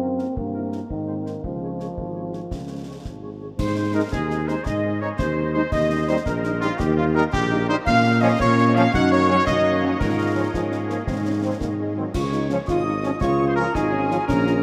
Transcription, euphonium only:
0, 0, Header, 1, 2, 480
1, 0, Start_track
1, 0, Key_signature, -5, "major"
1, 0, Tempo, 356718
1, 495, Time_signature, 6, 3, 24, 8
1, 4825, Key_signature, -4, "major"
1, 10584, Key_signature, -5, "major"
1, 19685, End_track
2, 0, Start_track
2, 0, Title_t, "Euphonium"
2, 0, Program_c, 0, 58
2, 0, Note_on_c, 0, 60, 88
2, 500, Note_on_c, 0, 58, 76
2, 520, Note_off_c, 0, 60, 0
2, 1211, Note_off_c, 0, 58, 0
2, 1219, Note_on_c, 0, 51, 73
2, 1936, Note_on_c, 0, 53, 64
2, 1956, Note_off_c, 0, 51, 0
2, 4103, Note_off_c, 0, 53, 0
2, 14183, Note_on_c, 0, 53, 89
2, 14291, Note_off_c, 0, 53, 0
2, 14422, Note_on_c, 0, 56, 85
2, 14529, Note_off_c, 0, 56, 0
2, 14652, Note_on_c, 0, 58, 75
2, 14879, Note_off_c, 0, 58, 0
2, 14895, Note_on_c, 0, 60, 87
2, 15004, Note_off_c, 0, 60, 0
2, 15140, Note_on_c, 0, 61, 79
2, 15248, Note_off_c, 0, 61, 0
2, 15374, Note_on_c, 0, 60, 76
2, 15600, Note_off_c, 0, 60, 0
2, 15622, Note_on_c, 0, 58, 82
2, 15729, Note_off_c, 0, 58, 0
2, 15867, Note_on_c, 0, 56, 81
2, 16086, Note_off_c, 0, 56, 0
2, 16096, Note_on_c, 0, 54, 62
2, 16320, Note_off_c, 0, 54, 0
2, 16341, Note_on_c, 0, 65, 86
2, 16449, Note_off_c, 0, 65, 0
2, 16589, Note_on_c, 0, 63, 77
2, 16807, Note_off_c, 0, 63, 0
2, 16828, Note_on_c, 0, 61, 74
2, 16934, Note_off_c, 0, 61, 0
2, 17078, Note_on_c, 0, 65, 99
2, 17292, Note_off_c, 0, 65, 0
2, 17311, Note_on_c, 0, 63, 78
2, 17416, Note_off_c, 0, 63, 0
2, 17550, Note_on_c, 0, 61, 78
2, 17655, Note_off_c, 0, 61, 0
2, 17789, Note_on_c, 0, 65, 103
2, 18453, Note_off_c, 0, 65, 0
2, 18501, Note_on_c, 0, 63, 94
2, 18742, Note_on_c, 0, 61, 90
2, 18762, Note_off_c, 0, 63, 0
2, 18986, Note_on_c, 0, 65, 90
2, 19007, Note_off_c, 0, 61, 0
2, 19210, Note_off_c, 0, 65, 0
2, 19218, Note_on_c, 0, 61, 97
2, 19685, Note_off_c, 0, 61, 0
2, 19685, End_track
0, 0, End_of_file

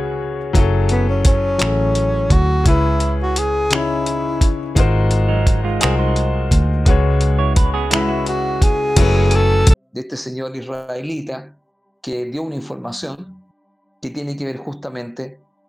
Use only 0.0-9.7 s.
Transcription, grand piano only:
0, 0, Header, 1, 2, 480
1, 0, Start_track
1, 0, Tempo, 701754
1, 378, Time_signature, 6, 3, 24, 8
1, 6662, End_track
2, 0, Start_track
2, 0, Title_t, "Grand piano"
2, 0, Program_c, 0, 0
2, 0, Control_c, 0, 64, 127
2, 0, Note_on_c, 0, 49, 73
2, 0, Note_on_c, 0, 61, 64
2, 0, Note_on_c, 0, 66, 66
2, 0, Note_on_c, 0, 68, 61
2, 0, Note_on_c, 0, 71, 90
2, 0, Note_on_c, 0, 73, 82
2, 246, Note_off_c, 0, 49, 0
2, 251, Note_off_c, 0, 61, 0
2, 253, Note_off_c, 0, 66, 0
2, 258, Note_off_c, 0, 68, 0
2, 262, Note_off_c, 0, 73, 0
2, 364, Note_on_c, 0, 54, 85
2, 375, Note_on_c, 0, 61, 73
2, 382, Note_on_c, 0, 64, 73
2, 387, Control_c, 0, 64, 0
2, 389, Note_on_c, 0, 68, 77
2, 390, Note_off_c, 0, 71, 0
2, 395, Note_on_c, 0, 69, 90
2, 523, Control_c, 0, 64, 127
2, 968, Note_off_c, 0, 54, 0
2, 973, Note_off_c, 0, 61, 0
2, 977, Note_off_c, 0, 64, 0
2, 980, Note_off_c, 0, 68, 0
2, 984, Note_off_c, 0, 69, 0
2, 1082, Note_on_c, 0, 54, 61
2, 1092, Note_on_c, 0, 61, 55
2, 1098, Note_on_c, 0, 64, 49
2, 1107, Note_on_c, 0, 68, 54
2, 1115, Note_on_c, 0, 69, 60
2, 1687, Note_off_c, 0, 54, 0
2, 1692, Note_off_c, 0, 61, 0
2, 1695, Note_off_c, 0, 64, 0
2, 1700, Note_off_c, 0, 68, 0
2, 1704, Note_off_c, 0, 69, 0
2, 1804, Note_on_c, 0, 49, 73
2, 1812, Note_on_c, 0, 61, 67
2, 1823, Note_on_c, 0, 64, 69
2, 1828, Control_c, 0, 64, 0
2, 1830, Note_on_c, 0, 68, 64
2, 1836, Note_on_c, 0, 71, 83
2, 1943, Control_c, 0, 64, 127
2, 2408, Note_off_c, 0, 49, 0
2, 2412, Note_off_c, 0, 61, 0
2, 2417, Note_off_c, 0, 64, 0
2, 2421, Note_off_c, 0, 68, 0
2, 2424, Note_off_c, 0, 71, 0
2, 2532, Note_on_c, 0, 49, 56
2, 2541, Note_on_c, 0, 61, 58
2, 2545, Note_on_c, 0, 63, 45
2, 2554, Note_on_c, 0, 68, 55
2, 2561, Note_on_c, 0, 73, 68
2, 2586, Note_off_c, 0, 63, 0
2, 2593, Note_on_c, 0, 64, 58
2, 3132, Note_off_c, 0, 49, 0
2, 3137, Note_off_c, 0, 61, 0
2, 3143, Note_off_c, 0, 68, 0
2, 3146, Note_off_c, 0, 73, 0
2, 3162, Note_off_c, 0, 64, 0
2, 3251, Note_on_c, 0, 56, 83
2, 3258, Note_on_c, 0, 63, 83
2, 3267, Note_on_c, 0, 65, 79
2, 3268, Control_c, 0, 64, 0
2, 3270, Note_on_c, 0, 66, 78
2, 3278, Note_on_c, 0, 70, 80
2, 3280, Note_on_c, 0, 72, 86
2, 3374, Control_c, 0, 64, 127
2, 3851, Note_off_c, 0, 56, 0
2, 3855, Note_off_c, 0, 63, 0
2, 3859, Note_off_c, 0, 65, 0
2, 3861, Note_off_c, 0, 66, 0
2, 3865, Note_off_c, 0, 70, 0
2, 3866, Note_off_c, 0, 72, 0
2, 3967, Note_on_c, 0, 56, 74
2, 3971, Note_on_c, 0, 63, 60
2, 3978, Note_on_c, 0, 65, 66
2, 3984, Note_on_c, 0, 66, 68
2, 3991, Note_on_c, 0, 70, 68
2, 3996, Note_on_c, 0, 72, 78
2, 4569, Note_off_c, 0, 56, 0
2, 4572, Note_off_c, 0, 63, 0
2, 4575, Note_off_c, 0, 65, 0
2, 4578, Note_off_c, 0, 66, 0
2, 4582, Note_off_c, 0, 70, 0
2, 4584, Note_off_c, 0, 72, 0
2, 4688, Note_on_c, 0, 49, 77
2, 4697, Note_on_c, 0, 56, 75
2, 4701, Note_on_c, 0, 66, 78
2, 4708, Control_c, 0, 64, 0
2, 4710, Note_on_c, 0, 71, 71
2, 4718, Note_on_c, 0, 73, 87
2, 4838, Control_c, 0, 64, 127
2, 5290, Note_off_c, 0, 49, 0
2, 5295, Note_off_c, 0, 56, 0
2, 5297, Note_off_c, 0, 66, 0
2, 5301, Note_off_c, 0, 71, 0
2, 5305, Note_off_c, 0, 73, 0
2, 5411, Note_on_c, 0, 49, 68
2, 5417, Note_on_c, 0, 56, 66
2, 5425, Note_on_c, 0, 64, 51
2, 5433, Note_on_c, 0, 71, 64
2, 5441, Note_on_c, 0, 76, 77
2, 5466, Note_off_c, 0, 64, 0
2, 5468, Note_on_c, 0, 66, 68
2, 6011, Note_off_c, 0, 49, 0
2, 6015, Note_off_c, 0, 56, 0
2, 6023, Note_off_c, 0, 71, 0
2, 6027, Note_off_c, 0, 76, 0
2, 6040, Note_off_c, 0, 66, 0
2, 6130, Note_on_c, 0, 54, 84
2, 6136, Note_on_c, 0, 61, 76
2, 6142, Note_on_c, 0, 64, 73
2, 6148, Control_c, 0, 64, 0
2, 6148, Note_on_c, 0, 80, 79
2, 6156, Note_on_c, 0, 57, 76
2, 6159, Note_on_c, 0, 71, 92
2, 6263, Control_c, 0, 64, 127
2, 6662, Note_off_c, 0, 54, 0
2, 6662, Note_off_c, 0, 57, 0
2, 6662, Note_off_c, 0, 61, 0
2, 6662, Note_off_c, 0, 64, 0
2, 6662, Note_off_c, 0, 71, 0
2, 6662, Note_off_c, 0, 80, 0
2, 6662, End_track
0, 0, End_of_file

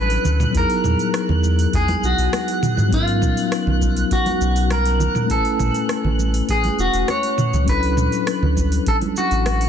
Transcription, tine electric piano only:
0, 0, Header, 1, 2, 480
1, 0, Start_track
1, 0, Key_signature, 3, "major"
1, 0, Tempo, 594059
1, 442, Time_signature, 4, 2, 24, 8
1, 7829, End_track
2, 0, Start_track
2, 0, Title_t, "Tine electric piano"
2, 0, Program_c, 0, 4
2, 0, Control_c, 0, 64, 127
2, 0, Note_on_c, 0, 54, 80
2, 0, Note_on_c, 0, 61, 75
2, 0, Note_on_c, 0, 62, 77
2, 0, Note_on_c, 0, 64, 83
2, 0, Note_on_c, 0, 69, 97
2, 159, Note_off_c, 0, 54, 0
2, 167, Note_off_c, 0, 61, 0
2, 174, Note_off_c, 0, 62, 0
2, 181, Note_off_c, 0, 64, 0
2, 189, Note_off_c, 0, 69, 0
2, 412, Note_on_c, 0, 54, 89
2, 426, Note_on_c, 0, 59, 79
2, 442, Note_on_c, 0, 63, 77
2, 453, Control_c, 0, 64, 0
2, 456, Note_on_c, 0, 64, 77
2, 471, Note_on_c, 0, 68, 98
2, 585, Control_c, 0, 64, 127
2, 2078, Note_off_c, 0, 54, 0
2, 2085, Note_off_c, 0, 59, 0
2, 2094, Note_off_c, 0, 63, 0
2, 2100, Note_off_c, 0, 64, 0
2, 2108, Note_off_c, 0, 68, 0
2, 2332, Note_on_c, 0, 54, 91
2, 2347, Note_on_c, 0, 59, 84
2, 2362, Note_on_c, 0, 61, 75
2, 2371, Control_c, 0, 64, 0
2, 2377, Note_on_c, 0, 63, 80
2, 2393, Note_on_c, 0, 70, 98
2, 2503, Control_c, 0, 64, 127
2, 3998, Note_off_c, 0, 54, 0
2, 4006, Note_off_c, 0, 59, 0
2, 4014, Note_off_c, 0, 61, 0
2, 4021, Note_off_c, 0, 63, 0
2, 4029, Note_off_c, 0, 70, 0
2, 4249, Note_on_c, 0, 57, 86
2, 4264, Note_on_c, 0, 61, 76
2, 4279, Note_on_c, 0, 64, 79
2, 4293, Control_c, 0, 64, 0
2, 4294, Note_on_c, 0, 80, 77
2, 4309, Note_on_c, 0, 71, 99
2, 4455, Control_c, 0, 64, 127
2, 5917, Note_off_c, 0, 57, 0
2, 5924, Note_off_c, 0, 61, 0
2, 5932, Note_off_c, 0, 64, 0
2, 5940, Note_off_c, 0, 80, 0
2, 5947, Note_off_c, 0, 71, 0
2, 6173, Note_on_c, 0, 54, 83
2, 6188, Note_on_c, 0, 61, 81
2, 6204, Note_on_c, 0, 62, 80
2, 6213, Control_c, 0, 64, 0
2, 6220, Note_on_c, 0, 64, 77
2, 6233, Note_on_c, 0, 69, 94
2, 6374, Control_c, 0, 64, 127
2, 7829, Note_off_c, 0, 54, 0
2, 7829, Note_off_c, 0, 61, 0
2, 7829, Note_off_c, 0, 62, 0
2, 7829, Note_off_c, 0, 64, 0
2, 7829, Note_off_c, 0, 69, 0
2, 7829, End_track
0, 0, End_of_file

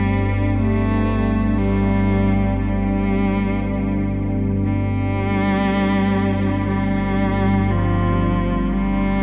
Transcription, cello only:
0, 0, Header, 1, 2, 480
1, 0, Start_track
1, 0, Tempo, 500000
1, 8855, End_track
2, 0, Start_track
2, 0, Title_t, "Cello"
2, 0, Program_c, 0, 42
2, 0, Note_on_c, 0, 55, 90
2, 538, Note_on_c, 0, 57, 98
2, 552, Note_off_c, 0, 55, 0
2, 1516, Note_on_c, 0, 55, 92
2, 1531, Note_off_c, 0, 57, 0
2, 2487, Note_off_c, 0, 55, 0
2, 2499, Note_on_c, 0, 55, 89
2, 3918, Note_off_c, 0, 55, 0
2, 4459, Note_on_c, 0, 55, 113
2, 6376, Note_off_c, 0, 55, 0
2, 6414, Note_on_c, 0, 55, 100
2, 7400, Note_on_c, 0, 53, 95
2, 7414, Note_off_c, 0, 55, 0
2, 8374, Note_on_c, 0, 55, 96
2, 8389, Note_off_c, 0, 53, 0
2, 8855, Note_off_c, 0, 55, 0
2, 8855, End_track
0, 0, End_of_file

